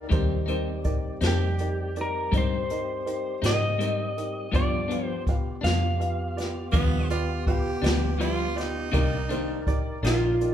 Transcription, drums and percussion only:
0.11 kick medium
0.11 closed hi-hat medium
0.48 closed hi-hat soft
0.84 kick medium
0.84 closed hi-hat soft
1.21 snare medium
1.21 closed hi-hat medium
1.59 closed hi-hat soft
1.96 closed hi-hat soft
2.33 kick medium
2.33 closed hi-hat medium
2.70 closed hi-hat medium
3.07 closed hi-hat medium
3.43 snare medium
3.43 closed hi-hat medium
3.80 closed hi-hat medium
4.18 closed hi-hat medium
4.53 kick medium
4.53 closed hi-hat medium
4.91 closed hi-hat medium
5.27 kick medium
5.27 closed hi-hat medium
5.64 snare medium
5.64 closed hi-hat medium
6.01 closed hi-hat soft
6.38 snare soft
6.38 closed hi-hat medium
6.73 kick medium
6.73 closed hi-hat medium
7.10 closed hi-hat medium
7.47 kick medium
7.47 closed hi-hat soft
7.84 snare loud
7.84 closed hi-hat medium
8.21 closed hi-hat medium
8.58 snare soft
8.58 closed hi-hat medium
8.94 kick medium
8.94 closed hi-hat medium
9.30 closed hi-hat soft
9.67 kick medium
9.67 closed hi-hat medium
10.04 snare loud
10.04 closed hi-hat medium
10.41 closed hi-hat medium

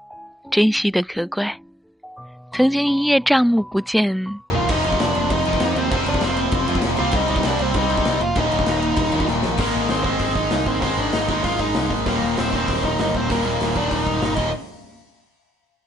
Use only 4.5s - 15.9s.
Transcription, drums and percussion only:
4.53 floor tom loud
4.69 kick loud
4.69 splash medium
4.69 crash medium
4.84 crash medium
4.92 kick medium
5.00 snare loud
5.00 crash medium
5.15 crash medium
5.30 kick loud
5.30 crash medium
5.45 crash medium
5.53 kick loud
5.60 snare loud
5.60 crash medium
5.76 crash medium
5.91 kick loud
5.91 crash medium
6.06 crash medium
6.14 kick medium
6.21 snare loud
6.21 crash medium
6.37 crash medium
6.52 kick loud
6.52 crash medium
6.68 crash medium
6.75 kick medium
6.82 snare loud
6.82 crash medium
6.97 crash medium
7.11 kick loud
7.11 crash loud
7.28 crash medium
7.36 kick medium
7.43 snare loud
7.43 crash medium
7.59 crash medium
7.74 kick loud
7.74 crash medium
7.90 crash medium
7.97 kick loud
8.05 snare loud
8.05 crash medium
8.21 crash medium
8.35 kick loud
8.35 crash medium
8.52 crash medium
8.59 kick loud
8.66 snare loud
8.66 crash medium
8.82 crash medium
8.96 kick loud
8.96 crash medium
9.12 crash medium
9.20 kick medium
9.27 snare medium
9.43 snare loud
9.58 kick loud
9.58 crash loud
9.89 snare loud
9.89 open hi-hat soft
10.04 kick medium
10.19 kick medium
10.19 open hi-hat medium
10.36 kick medium
10.50 snare loud
10.50 open hi-hat medium
10.66 kick medium
10.82 kick medium
10.82 open hi-hat medium
11.13 snare loud
11.13 open hi-hat medium
11.29 kick medium
11.44 kick loud
11.44 open hi-hat medium
11.59 kick medium
11.74 snare loud
11.74 open hi-hat medium
11.91 kick medium
12.06 kick loud
12.06 open hi-hat medium
12.37 snare loud
12.37 open hi-hat medium
12.53 kick medium
12.68 kick medium
12.68 open hi-hat medium
12.83 kick medium
12.99 snare loud
12.99 open hi-hat medium
13.15 kick medium
13.30 kick medium
13.30 open hi-hat medium
13.61 snare medium
13.61 open hi-hat medium
13.76 kick medium
13.91 kick medium
13.91 open hi-hat medium
14.07 kick medium
14.22 snare loud
14.22 open hi-hat medium
14.36 kick medium
14.36 crash medium

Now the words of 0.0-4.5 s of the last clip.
珍惜的可贵，曾经一叶障目不见